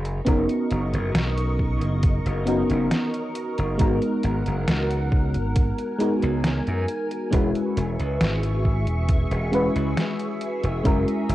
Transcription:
Already playing: F#1 A#4 D#5 C#6
0.05 closed hi-hat
0.25 F#1 B3 C#4 D#4 F#4 A#4, kick, closed hi-hat
0.49 closed hi-hat
0.71 F#1, closed hi-hat
0.93 F#1, closed hi-hat
1.15 B1, snare, closed hi-hat
1.38 closed hi-hat
1.59 kick
1.82 F#1, closed hi-hat
2.03 kick, closed hi-hat
2.26 F#1, closed hi-hat
2.46 B3 C#4 D#4 F#4 A#4, closed hi-hat
2.70 F#1, closed hi-hat
2.91 snare, closed hi-hat
3.14 closed hi-hat
3.35 closed hi-hat
3.58 F#1, closed hi-hat
3.77 G#1 G#3 B3 D#4 F#4 A#4 F#5, kick, closed hi-hat
4.02 closed hi-hat
4.23 G#1, closed hi-hat
4.46 F#1, closed hi-hat
4.68 C#2, snare, closed hi-hat
4.91 closed hi-hat
5.12 kick
5.35 G#1, closed hi-hat
5.56 G#5, kick, closed hi-hat
5.79 closed hi-hat
5.99 G#3 B3 D#4 F#4 A#4, closed hi-hat
6.23 C#2, closed hi-hat
6.44 snare, closed hi-hat
6.67 F#2, closed hi-hat
6.88 closed hi-hat
7.11 closed hi-hat
7.30 E1 G#3 C#4 E4 F#4 G#4 B4 E5 C#6, kick, closed hi-hat
7.55 closed hi-hat
7.77 E1, closed hi-hat
7.99 C#2, closed hi-hat
8.21 G#1, snare, closed hi-hat
8.43 closed hi-hat
8.65 kick
8.87 E1, closed hi-hat
9.09 kick, closed hi-hat
9.31 E1, closed hi-hat
9.51 G#3 C#4 E4 F#4 B4, closed hi-hat
9.75 C#2, closed hi-hat
9.97 snare, closed hi-hat
10.19 closed hi-hat
10.41 closed hi-hat
10.64 E1, closed hi-hat
10.84 F#1 G#3 C#4 E4 F#4 A#4 A#5, kick, closed hi-hat
11.08 closed hi-hat
11.29 F#1, closed hi-hat

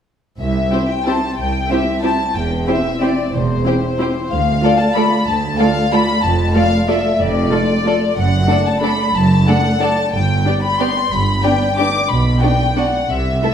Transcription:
0.40 C2 E5
0.72 C4 E4 G4 C5
0.89 G5
1.05 C4 E4 G4 C5 A5
1.38 C2 G5
1.69 C4 E4 G4 C5 E5
2.03 C4 E4 G4 C5 A5
2.35 E1 E2 G5
2.67 C4 E4 G4 C5 E5
3.01 C4 E4 G4 C5 D5
3.33 E1 E2 C5
3.65 C4 E4 G4 C5
3.99 C4 E4 G4 C5
4.30 D2 F5
4.62 A3 F4 A4 D5
4.78 A5
4.95 A3 F4 A4 D5 B5
5.27 D2 A5
5.59 A3 F4 A4 D5 F5
5.91 A3 F4 A4 D5 B5
6.23 F1 F2 A5
6.54 A3 F4 A4 D5 F5
6.88 A3 F4 A4 D5 E5
7.20 F1 F2 D5
7.51 A3 F4 A4 D5
7.85 A3 F4 A4 D5
8.17 F#1 F#2 F#5
8.47 A3 D4 A4 D5
8.67 A5
8.81 A3 D4 A4 D5 B5
9.15 F#1 F#2 A5
9.47 A3 D4 A4 D5 F#5
9.80 A3 D4 A4 D5 A5
10.13 G1 G2 G5
10.45 B3 D4 G4 D5
10.63 B5
10.79 B3 D4 G4 D5 C6
11.11 G1 G2 B5
11.43 B3 D4 G4 D5 G5
11.77 B3 D4 G4 D5 D6
12.09 B1 B2 B5
12.41 B3 D4 F#4 D5 G5
12.76 B3 D4 F#4 D5 F#5
13.10 C2 C3 E5
13.42 A3 E4 A4 E5

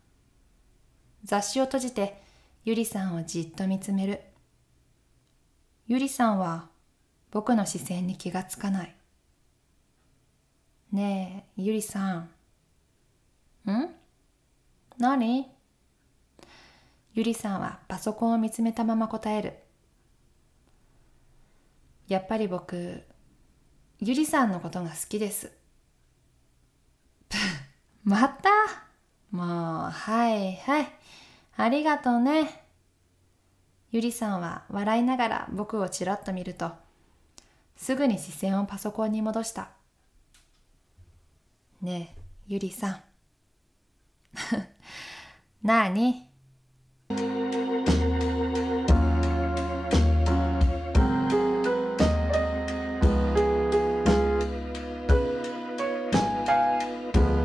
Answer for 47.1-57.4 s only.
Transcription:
Already playing: G#2 C4 F#4 A#4
47.17 ride
47.52 ride
47.86 D#2, snare, ride
48.21 ride
48.55 ride
48.88 D#2 F#3 C#4 F4, kick, ride
49.23 ride
49.57 ride
49.91 D#2, snare, ride
50.26 F#3 C#4 F4, ride
50.61 kick, ride
50.94 G#1 C#3 F#3 C4 A#4 G5, kick, ride
51.30 G#3 C4 F#4 G#4, ride
51.64 B4, ride
51.99 D#2 D#5, snare, ride
52.30 D5 D#5, ride
52.68 ride
53.01 C#2 D#3 F3 B3 D#4 F4, kick, ride
53.35 G#4, ride
53.72 G#4, ride
54.06 C#2 F4 G#4, snare, ride
54.41 ride
54.75 ride
55.09 C#3 B4, kick, ride
55.44 ride
55.78 C#5, ride
56.12 G#1 G#5, snare, ride
56.46 F5 G#5, ride
56.80 ride
57.14 D2 F3 G#3 B3 F4, kick, ride

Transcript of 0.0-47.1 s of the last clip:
雑誌を閉じて、ゆりさんをじっと見つめる。ゆりさんは、僕の視線に気がつかない。ねえ、ゆりさん。ん？何？ゆりさんはパソコンを見つめたまま答える。やっぱり僕、ゆりさんのことが好きです。また？もう、はいはい。ありがとうね。ゆりさんは笑いながら僕をちらっと見ると、すぐに視線をパソコンに戻した。ねえ、ゆりさん。なあに？